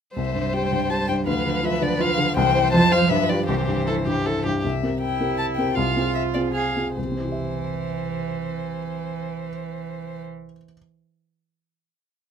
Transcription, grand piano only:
0.17 1.25 C2 soft
0.35 0.65 G2 soft
0.54 0.83 G4 soft
0.72 1.02 G2 soft
0.90 1.20 G4 soft
1.09 1.28 G2 soft
1.27 2.33 D2 soft
1.45 1.75 D3 soft
1.63 1.93 F4 soft
1.81 2.11 D3 soft
2.00 2.29 F4 soft
2.18 2.37 D3 soft
2.37 2.73 C2 medium
2.55 2.72 E4 soft
2.55 2.72 C5 soft
2.74 3.10 F2 medium
2.92 3.09 F4 soft
2.92 3.09 C5 soft
3.10 3.47 G2 medium
3.29 3.47 F4 soft
3.29 3.47 G4 soft
3.48 4.60 C2 soft
3.68 3.99 G2 soft
3.88 4.18 E4 soft
4.07 4.37 G2 soft
4.26 4.57 E4 soft
4.46 4.64 G2 soft
4.65 4.83 C2 soft
4.83 5.17 C4 soft
4.83 5.17 G4 soft
4.83 5.17 A#4 soft
5.20 5.54 C4 soft
5.20 5.54 G4 soft
5.20 5.54 A#4 soft
5.58 5.75 C4 soft
5.58 5.75 G4 soft
5.58 5.75 A#4 soft
5.77 5.95 C2 soft
5.97 6.32 C4 soft
5.97 6.32 F4 soft
5.97 6.32 G#4 soft
6.35 6.72 C4 soft
6.35 6.73 F4 soft
6.35 6.73 G#4 soft
6.76 6.95 C4 soft
6.76 6.96 F4 soft
6.76 6.96 G#4 soft
6.97 10.43 C2 soft
7.04 10.50 C3 soft
7.11 10.58 C4 soft
7.18 10.64 E4 soft
7.25 10.72 G4 soft
7.32 10.78 E5 soft

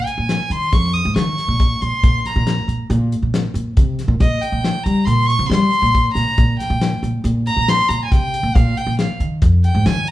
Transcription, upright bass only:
0.18 0.36 A#2 medium
0.50 0.68 D#3 medium
0.72 0.99 F2 loud
1.05 1.14 G#2 medium
1.16 1.34 D#3 medium
1.48 1.75 A#2 medium
1.82 1.91 A#2 medium
2.03 2.21 A#2 medium
2.36 2.63 A#2 medium
2.68 2.86 A#2 medium
2.90 3.17 A#2 loud
3.22 3.49 A#2 medium
3.54 3.72 A#2 medium
3.77 4.04 C3 medium
4.08 4.18 A#2 medium
4.20 4.38 A#2 medium
4.52 4.71 A#2 medium
4.86 5.04 G3 medium
5.07 5.34 A#2 medium
5.39 5.48 C3 medium
5.50 5.68 G3 medium
5.82 6.10 A#2 medium
6.15 6.24 A#2 medium
6.38 6.56 A#2 medium
6.70 6.97 A#2 medium
7.03 7.21 A#2 medium
7.24 7.51 A#2 loud
7.57 7.84 A#2 medium
7.89 8.07 A#2 medium
8.12 8.38 C3 medium
8.43 8.52 A#2 medium
8.56 8.73 A#2 medium
8.87 9.05 A#2 medium
9.20 9.38 D#3 medium
9.42 9.69 F2 medium
9.75 9.83 G#2 medium
9.86 10.03 D#3 medium

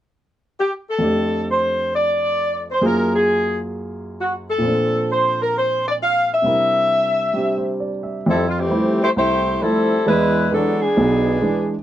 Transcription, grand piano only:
0.98 2.81 F2 soft
0.98 2.82 F3 soft
0.98 2.83 A3 soft
0.98 2.83 D4 soft
1.03 2.84 G4 soft
2.82 4.63 F#2 medium
2.82 4.64 F#3 soft
2.82 4.64 A#3 soft
2.82 4.64 F4 soft
2.82 4.64 G#4 medium
4.58 6.42 A#2 soft
4.58 6.43 F3 soft
4.64 6.45 C4 soft
4.64 6.43 D4 soft
4.69 6.48 A4 medium
6.42 8.24 C3 soft
6.42 7.32 G3 soft
6.42 7.34 D4 soft
6.42 8.26 E4 soft
6.47 8.27 A#4 soft
7.33 8.25 G3 soft
7.33 8.26 C4 soft
7.33 8.26 D4 soft
7.33 8.26 G4 soft
7.58 7.89 C5 soft
7.80 8.15 D5 soft
8.03 8.35 E5 soft
8.26 8.65 F2 medium
8.70 9.02 F3 soft
8.70 9.02 G3 soft
8.70 9.02 A3 soft
8.70 9.02 E4 medium
9.16 9.55 C2 medium
9.61 9.93 F3 soft
9.61 9.93 G3 soft
9.61 9.93 A3 soft
9.61 9.93 E4 medium
10.06 10.45 E2 medium
10.06 10.46 G#3 medium
10.51 10.83 E3 soft
10.51 10.83 G#3 soft
10.51 10.83 D4 medium
10.97 11.36 B1 medium
10.97 11.36 B2 medium
11.41 11.73 E3 soft
11.41 11.73 G#3 soft
11.41 11.73 D4 soft

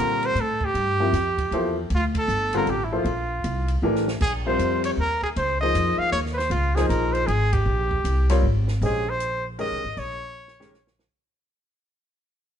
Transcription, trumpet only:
0.00 0.27 A#4 medium
0.26 0.42 C5 medium
0.41 0.66 A4 medium
0.65 1.78 G4 medium
1.95 2.05 F4 medium
2.18 2.52 A4 medium
2.57 2.71 A#4 medium
2.70 2.85 G4 medium
2.84 2.95 E4 soft
2.94 3.78 F4 medium
4.22 4.33 G#4 medium
4.47 4.82 C5 medium
4.85 4.91 C#5 medium
5.00 5.22 A#4 medium
5.23 5.29 G#4 medium
5.37 5.59 C5 medium
5.60 6.00 D#5 medium
5.98 6.11 F5 medium
6.12 6.21 C#5 medium
6.33 6.38 B4 medium
6.33 6.50 C5 medium
6.51 6.77 F4 medium
6.75 6.89 G#4 medium
6.89 7.14 A#4 medium
7.13 7.28 C5 medium
7.27 7.54 G#4 medium
7.53 8.43 G4 medium
8.85 9.11 G#4 medium
9.09 9.46 C5 medium
9.60 10.00 D#5 loud
9.99 10.99 C#5 loud

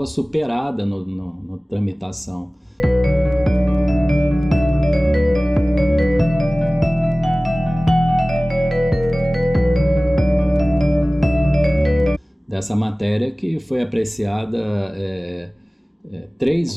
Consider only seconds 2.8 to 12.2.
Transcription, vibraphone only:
2.83 3.00 B4 medium
3.04 3.44 C#5 medium
3.47 3.86 D5 medium
3.88 4.05 E5 medium
4.09 4.26 D5 medium
4.51 4.81 E5 loud
4.83 4.91 D5 medium
4.93 5.10 C#5 medium
5.14 5.31 B4 medium
5.35 5.75 D5 medium
5.77 5.94 C#5 medium
5.98 6.15 B4 medium
6.20 6.36 E5 medium
6.40 6.80 D5 medium
6.82 7.22 E5 medium
7.23 7.41 F#5 medium
7.45 7.62 E5 loud
7.88 8.17 F#5 loud
8.19 8.27 E5 loud
8.29 8.46 D5 medium
8.50 8.67 C#5 medium
8.71 8.88 B4 medium
8.92 9.09 A#4 medium
9.13 9.30 C#5 medium
9.34 9.51 B4 medium
9.54 9.72 B4 medium
9.76 10.15 C#5 medium
10.18 10.57 D5 medium
10.60 10.77 E5 medium
10.81 10.98 D5 medium
11.23 11.52 E5 loud
11.54 11.63 D5 medium
11.64 11.81 C#5 medium
11.85 12.02 B4 medium
12.06 12.17 D5 medium

